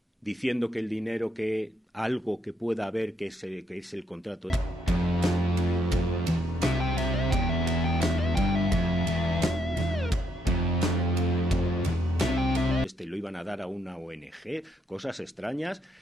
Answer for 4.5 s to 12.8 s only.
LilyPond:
<<
  \new Staff \with { instrumentName = "Lead electric guitar" } { \time 4/4 \key e \phrygian \tempo 4 = 86 r2. e''16 g''16 e''16 e''16 | g''16 e''16 e''16 g''16 e''16 e''16 g''16 e''16 e''2 | r2. e''16 g''16 e''16 e''16 | }
  \new Staff \with { instrumentName = "Distorted electric guitar" } { \clef bass \time 4/4 \key e \phrygian r8 f,2 e,8 c4 | e,4. g,8 f,8 e,8 e,8 e,8 | r8 f,2 e,8 c4 | }
  \new Staff \with { instrumentName = "Distorted electric guitar" } { \clef bass \time 4/4 \key e \phrygian r8 f,2 e,8 c4 | e,4. g,8 f,8 e,8 e,8 e,8 | r8 f,2 e,8 c4 | }
  \new Staff \with { instrumentName = "Overdriven electric guitar" } { \clef bass \time 4/4 \key e \phrygian r8 f,2 e,8 c4 | e,4. g,8 f,8 e,8 e,8 e,8 | r8 f,2 e,8 c4 | }
  \new Staff \with { instrumentName = "Fingered electric bass" } { \clef bass \time 4/4 \key e \phrygian r8 f,,2 e,,8 c,4 | e,,4. g,,8 f,,8 e,,8 e,,8 e,,8 | r8 f,,2 e,,8 c,4 | }
  \new DrumStaff \with { instrumentName = "Drums" } \drummode { \time 4/4 <bd cymr>8 <bd cymr>8 <cymr sn>8 cymr8 <bd cymr>8 cymr8 <cymr sn>8 <cymr sn>8 | <bd cymr>8 cymr8 <cymr sn>8 <bd cymr>8 <bd cymr>8 cymr8 <cymr sn>8 <cymr sn>8 | <bd cymr>8 <bd cymr>8 <cymr sn>8 cymr8 <bd cymr>8 cymr8 <cymr sn>8 <cymr sn>8 | }
>>